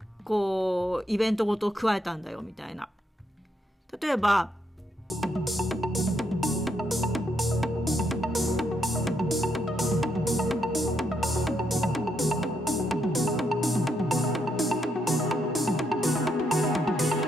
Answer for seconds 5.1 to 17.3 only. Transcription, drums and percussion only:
5.23 kick, mid tom, low woodblock
5.35 mid tom
5.47 open hi-hat
5.59 low woodblock
5.71 kick, mid tom
5.83 low woodblock
5.95 open hi-hat
6.07 mid tom
6.19 kick, mid tom, low woodblock
6.31 mid tom
6.43 open hi-hat, low woodblock
6.67 kick, mid tom
6.79 low woodblock
6.91 open hi-hat
7.03 low woodblock
7.15 kick, mid tom
7.39 open hi-hat, low woodblock
7.63 kick, mid tom, low woodblock
7.87 open hi-hat
7.99 mid tom, low woodblock
8.11 kick, mid tom
8.23 low woodblock
8.35 open hi-hat
8.59 kick, mid tom, low woodblock
8.83 open hi-hat, low woodblock
9.07 kick, mid tom
9.19 mid tom, low woodblock
9.31 open hi-hat
9.43 low woodblock
9.55 kick, mid tom
9.79 open hi-hat, low woodblock
9.91 mid tom
10.03 kick, mid tom, low woodblock
10.15 mid tom
10.27 open hi-hat
10.39 low woodblock
10.51 kick, mid tom
10.63 low woodblock
10.75 open hi-hat
10.99 kick, mid tom, low woodblock
11.23 open hi-hat, low woodblock
11.47 kick, mid tom
11.59 low woodblock
11.71 open hi-hat
11.83 mid tom, low woodblock
11.95 kick, mid tom
12.07 low woodblock
12.19 open hi-hat, mid tom
12.31 low woodblock
12.43 kick, mid tom
12.67 open hi-hat, mid tom, low woodblock
12.91 kick, mid tom, low woodblock
13.03 mid tom
13.15 open hi-hat, mid tom
13.27 low woodblock
13.39 kick, mid tom
13.51 low woodblock
13.63 open hi-hat, mid tom
13.75 mid tom
13.87 kick, mid tom, low woodblock
13.99 mid tom
14.11 open hi-hat, mid tom, low woodblock
14.35 kick, mid tom
14.47 low woodblock
14.59 open hi-hat, mid tom
14.71 low woodblock
14.83 kick, mid tom
15.07 open hi-hat, mid tom, low woodblock
15.31 kick, mid tom, low woodblock
15.55 open hi-hat, mid tom
15.68 mid tom, low woodblock
15.79 kick, mid tom
15.92 mid tom, low woodblock
16.03 open hi-hat, mid tom
16.15 mid tom
16.27 kick, mid tom, low woodblock
16.40 mid tom
16.51 open hi-hat, mid tom, low woodblock
16.63 mid tom
16.75 kick, mid tom
16.87 mid tom, low woodblock
16.99 open hi-hat, mid tom
17.11 mid tom, low woodblock
17.23 kick, mid tom

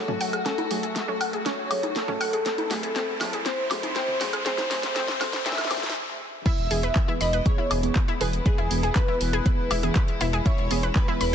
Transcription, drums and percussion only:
0.08 mid tom
0.21 open hi-hat
0.33 closed hi-hat, high woodblock
0.46 snare, closed hi-hat
0.58 closed hi-hat, high conga
0.71 open hi-hat
0.83 closed hi-hat
0.96 snare, closed hi-hat
1.21 open hi-hat, high woodblock
1.33 closed hi-hat
1.46 snare, closed hi-hat
1.71 open hi-hat, high woodblock
1.83 closed hi-hat, high conga
1.96 snare, closed hi-hat
2.08 mid tom
2.21 open hi-hat, high woodblock
2.33 closed hi-hat
2.46 snare, closed hi-hat
2.58 closed hi-hat, high conga
2.71 snare, open hi-hat
2.83 closed hi-hat
2.96 snare, closed hi-hat
3.21 snare, open hi-hat, high woodblock
3.33 closed hi-hat
3.46 snare, closed hi-hat
3.71 snare, open hi-hat, high woodblock
3.83 closed hi-hat, high conga
3.96 snare, closed hi-hat
4.08 mid tom
4.21 snare, open hi-hat
4.33 closed hi-hat, high woodblock
4.46 snare, closed hi-hat
4.58 snare, closed hi-hat, high conga
4.71 snare, open hi-hat
4.83 snare, closed hi-hat
4.96 snare, closed hi-hat
5.08 snare
5.21 snare, open hi-hat, high woodblock
5.33 snare, closed hi-hat
5.46 snare, closed hi-hat
5.52 snare
5.58 snare, closed hi-hat, high woodblock
5.64 snare
5.71 snare, open hi-hat, high woodblock
5.77 snare
5.83 snare, closed hi-hat, high conga
5.89 snare
6.46 kick, closed hi-hat, crash
6.58 closed hi-hat
6.71 open hi-hat
6.83 closed hi-hat
6.96 kick, clap, closed hi-hat
7.21 open hi-hat
7.33 closed hi-hat
7.46 kick, closed hi-hat
7.71 open hi-hat, high woodblock
7.83 closed hi-hat
7.96 kick, clap, closed hi-hat
8.08 closed hi-hat
8.21 open hi-hat
8.33 closed hi-hat
8.46 kick, closed hi-hat
8.58 closed hi-hat
8.71 open hi-hat
8.83 closed hi-hat
8.96 kick, clap, closed hi-hat
9.21 open hi-hat
9.33 closed hi-hat
9.46 kick, closed hi-hat
9.71 open hi-hat, high woodblock
9.83 closed hi-hat
9.96 kick, clap, closed hi-hat
10.08 closed hi-hat
10.21 open hi-hat
10.33 closed hi-hat
10.46 kick, closed hi-hat
10.58 closed hi-hat
10.71 open hi-hat
10.83 closed hi-hat
10.96 kick, clap, closed hi-hat
11.21 open hi-hat

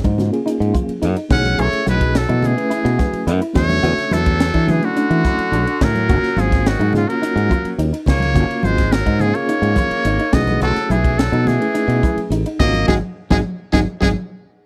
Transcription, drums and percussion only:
0.04 kick, ride, high conga
0.18 snare, hi-hat pedal, low conga
0.33 ride
0.47 hi-hat pedal, ride
0.62 ride
0.74 kick, hi-hat pedal, high conga
0.89 ride
1.02 hi-hat pedal, ride
1.16 ride
1.30 kick, snare, hi-hat pedal, low conga
1.45 snare, ride, high conga
1.59 hi-hat pedal, ride, low conga
1.73 ride
1.86 snare, hi-hat pedal, high conga
2.01 kick, ride
2.15 snare, hi-hat pedal, ride
2.29 ride, high conga
2.42 hi-hat pedal, low conga
2.58 ride
2.71 hi-hat pedal, ride
2.86 ride
2.99 kick, snare, hi-hat pedal, high conga
3.13 ride
3.27 hi-hat pedal, ride
3.42 ride
3.55 kick, snare, hi-hat pedal, low conga
3.70 snare, ride, high conga
3.84 hi-hat pedal, ride, low conga
3.98 snare, ride
4.11 snare, hi-hat pedal, high conga, low conga
4.26 kick, ride
4.40 snare, hi-hat pedal, ride
4.54 kick, ride
4.68 snare, hi-hat pedal, high conga, low conga
4.82 ride
4.96 hi-hat pedal, ride
5.11 ride
5.24 kick, snare, hi-hat pedal, high conga
5.39 ride
5.53 hi-hat pedal, ride
5.67 ride
5.81 kick, snare, hi-hat pedal, low conga
5.95 snare, ride, high conga
6.09 kick, hi-hat pedal, ride, low conga
6.24 snare, ride
6.37 snare, hi-hat pedal, high conga
6.52 kick, snare, ride
6.66 snare, hi-hat pedal, ride
6.79 ride, high conga
6.93 snare, hi-hat pedal, low conga
7.10 ride
7.23 hi-hat pedal, ride
7.37 ride
7.49 kick, hi-hat pedal, high conga
7.65 ride
7.79 hi-hat pedal, ride
7.94 ride
8.06 kick, snare, hi-hat pedal, low conga
8.20 snare, ride, high conga
8.34 kick, hi-hat pedal, ride, low conga
8.51 ride
8.63 hi-hat pedal, high conga
8.78 kick, snare, ride
8.92 snare, hi-hat pedal, ride
9.06 kick, ride
9.19 hi-hat pedal, low conga
9.35 ride
9.49 hi-hat pedal, ride
9.63 ride
9.76 kick, hi-hat pedal, high conga
9.91 ride
10.05 hi-hat pedal, ride
10.19 ride
10.32 kick, snare, hi-hat pedal, low conga
10.47 snare, ride, high conga
10.61 hi-hat pedal, ride, low conga
10.76 snare, ride
10.90 hi-hat pedal, high conga
11.04 kick, ride
11.19 snare, hi-hat pedal, ride
11.33 ride, high conga
11.47 snare, hi-hat pedal, low conga
11.62 ride
11.75 hi-hat pedal, ride
11.89 ride
12.03 kick, hi-hat pedal, high conga
12.18 ride
12.31 hi-hat pedal, ride
12.46 ride
12.60 kick, snare, hi-hat pedal, low conga
12.74 snare, ride, high conga
12.88 kick, snare, high conga
13.31 kick, snare, high conga
13.73 kick, snare, high conga
14.02 kick, snare, high conga

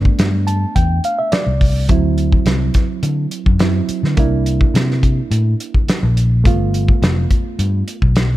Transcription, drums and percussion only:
0.05 kick
0.19 snare, closed hi-hat
0.48 closed hi-hat
0.76 kick, closed hi-hat
1.04 closed hi-hat
1.32 snare, closed hi-hat
1.61 kick, open hi-hat
1.89 kick, closed hi-hat
2.18 closed hi-hat
2.32 kick
2.46 snare, closed hi-hat
2.74 kick, snare, closed hi-hat
3.03 closed hi-hat
3.31 closed hi-hat
3.46 kick
3.59 snare, closed hi-hat
3.89 closed hi-hat
4.05 snare
4.17 kick, closed hi-hat
4.46 closed hi-hat
4.61 kick
4.75 snare, closed hi-hat
4.91 snare
5.03 kick, closed hi-hat
5.32 closed hi-hat
5.60 closed hi-hat
5.74 kick
5.89 snare, closed hi-hat
6.17 closed hi-hat
6.45 kick, closed hi-hat
6.74 closed hi-hat
6.88 kick
7.03 snare, closed hi-hat
7.31 kick, closed hi-hat
7.59 closed hi-hat
7.88 closed hi-hat
8.02 kick
8.16 snare, closed hi-hat

